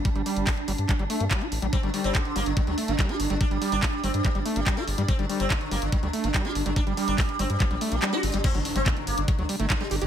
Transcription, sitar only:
X:1
M:4/4
L:1/16
Q:1/4=143
K:Gm
V:1 name="Sitar" clef=bass
z16 | C D, D, C D, D, B, D, D, D, z D, D, G, D, D, | D G, G, D G, G, C G, G, G, z G, z A, G, G, | C D, D, C D, D, B, D, D, D, z D, D, G, D, D, |
D G, G, D G, G, C G, G, G, z G, G, ^F G, G, | C D, D, C D, D, B, D, D, D, z D, D, G, D, D, |]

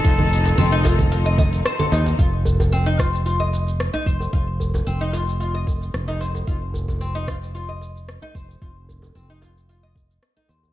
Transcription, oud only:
X:1
M:4/4
L:1/16
Q:1/4=112
K:Fmix
V:1 name="Oud"
F z3 C E F z F e e z c A E z | F z3 C E F z F e4 E c z | F z3 C E F z F e4 E c z | F z3 C E F z F e4 E c z |
F z3 C E F z F e4 E c z |]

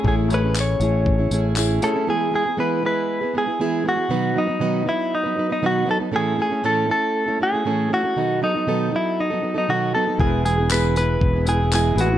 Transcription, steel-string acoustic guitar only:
X:1
M:4/4
L:1/16
Q:1/4=118
K:E
V:1 name="Steel-string acoustic guitar"
[A,CEG]2 [A,CEG] [CEG]3 [A,CEG]3 [CEG] [A,CEG]2 [A,CEG]2 [A,CEG] [CEG] | [E,G,B,EG]2 [G,B,EG] [B,EG] [E,G,B,EG]2 [G,B,EG]3 [B,EG] [G,B,EG] [B,EG] [E,G,B,EG]2 [G,B,EG] [B,EG] | [B,,D,F,B,DB]2 [F,B,DB] [F,B,DB] [B,,D,F,B,DB]2 [F,B,DB]3 [F,B,DB] [F,B,DB] [F,B,DB] [B,,D,F,B,DB]2 [F,B,DB] [F,B,DB] | [A,,E,A,CEA]2 [A,CEA] [A,CEA] [A,,E,A,CEA]2 [A,CEA]3 [A,CEA] [A,CEA] [A,CEA] [A,,E,A,CEA]2 [A,CEA] [A,CEA] |
[B,,D,F,B,DA]2 [F,B,DA] [F,B,DA] [B,,D,F,B,DA]2 [F,B,DA]3 [F,B,DA] [F,B,DA] [F,B,DA] [B,,D,F,B,DA]2 [F,B,DA] [F,B,DA] | [E,G,B,EG]2 [G,B,EG] [B,EG] [E,G,B,EG]2 [G,B,EG]3 [B,EG] [G,B,EG] [B,EG] [E,G,B,EG]2 [G,B,EG] [B,EG] |]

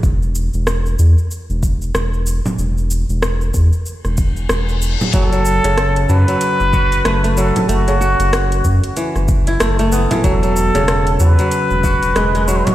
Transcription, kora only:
X:1
M:4/4
L:1/16
Q:"Swing 16ths" 1/4=94
K:F#m
V:1 name="Kora" clef=bass
z16 | z16 | F, F,2 C,3 F, F, z2 F z A, A, F, z | A, C, F z4 z E, z2 E A, A, B, E, |
F, F,2 C,3 F, F, z2 F z G, G, F, z |]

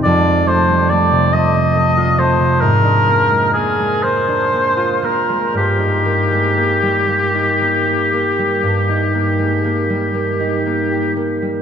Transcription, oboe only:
X:1
M:12/8
L:1/8
Q:3/8=40
K:Eb
V:1 name="Oboe"
d c d e2 c B2 A c2 B | G8- G3 z |]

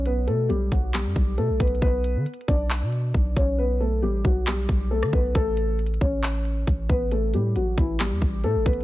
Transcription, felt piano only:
X:1
M:4/4
L:1/8
Q:1/4=136
K:Bm
V:1 name="Felt piano"
[B,B] [A,A] [G,G] [F,F] [G,G]2 [A,A] [B,B] | [B,B]2 z [Dd]4 [Cc] | [B,B] [A,A] [G,G] [F,F] [G,G]2 [A,A] [B,B] | [A,A]2 z [Cc]4 [B,B] |
[A,A] [G,G] [F,F] [E,E] [G,G]2 [A,A] [B,B] |]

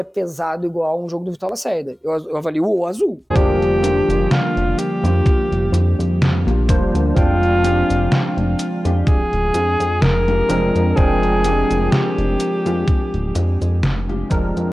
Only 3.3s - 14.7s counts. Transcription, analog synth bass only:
X:1
M:4/4
L:1/16
Q:"Swing 16ths" 1/4=63
K:Fdor
V:1 name="Analog synth bass" clef=bass
F,,,3 F,,, z F,,, z F,, z F,,, F,, F,,2 B,,, F,,, D,, | F,,,3 F,,, z F,,, z F,, D,,, D,,, F,, F,, F,,,2 F,,, F,, | F,,,3 F,,, z F,,, z F,, z D,,, F,, F,, F,,,2 F,,, F,, |]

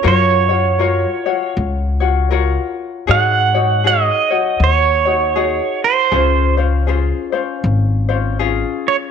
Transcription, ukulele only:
X:1
M:4/4
L:1/8
Q:"Swing" 1/4=79
K:Db
V:1 name="Ukulele"
[FGBd] [FGd] [FGBd] [FGd]2 [FGd] [FGBd]2 | [EGAd] [EGd] [EGAd] [EGd]2 [EGd] [EGA]2 | [DFAc] [DFc] [DFAc] [DFc]2 [DFc] [DFA]2 |]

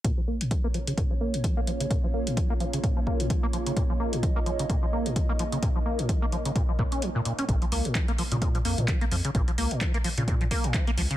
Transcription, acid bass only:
X:1
M:4/4
L:1/16
Q:"Swing 16ths" 1/4=129
K:Bbm
V:1 name="Acid bass" clef=bass
B,, F, B, B,, F, B, F, D, B,, F, B, B,, F, B, F, D, | B,, F, B, B,, F, B, F, D, B,, F, B, B,, F, B, F, D, | B,, F, B, B,, F, B, F, D, B,, F, B, B,, F, B, F, D, | B,, F, B, B,, F, B, F, D, B,, F, B,, D F, B,, B,, D |
B,, F, B, B,, F, B, F, D, B,, F, B, B,, F, B, F, D, | B,, F, B, B,, F, B, F, D, B,, F, B, B,, F, B, F, D, |]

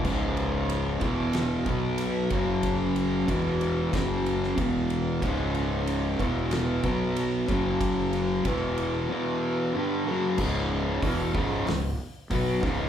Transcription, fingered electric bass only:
X:1
M:4/4
L:1/8
Q:1/4=93
K:E
V:1 name="Fingered electric bass" clef=bass
C,,,3 E,,,2 B,,,2 F,,,- | F,,,2 E,,,2 F,,,2 E,,,2 | C,,,3 E,,,2 B,,,2 F,,,- | F,,,2 E,,,2 z4 |
[K:C#m] C,,,2 E,,, C,,, C,,, z B,,, C,,, |]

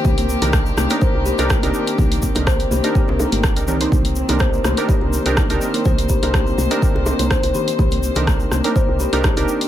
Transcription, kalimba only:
X:1
M:4/4
L:1/16
Q:"Swing 16ths" 1/4=124
K:Cm
V:1 name="Kalimba"
G C z4 C B, c z G z G C z2 | z2 C B, c z G z G C E z3 C E | z2 C B, c z G z G C z4 C B, | c z G z G C z4 C B, c z G z |
G C z4 C B, c z G z G C z2 |]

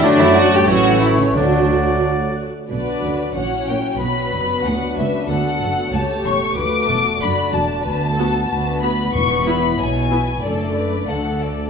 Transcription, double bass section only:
X:1
M:2/4
L:1/8
Q:1/4=92
K:D
V:1 name="Double bass section" clef=bass
F,,2 A,,,2 | D,,3 z | [K:Bm] B,,, D,, ^A,,, ^A,, | B,,, F,,, D,, C,, |
D,, F,,, C,, E,,, | D,, E,,, F,,, E,,, | [K:Bdor] D,,2 D,,2 | E,,,2 B,,,2 |
F,,,2 D,,2 |]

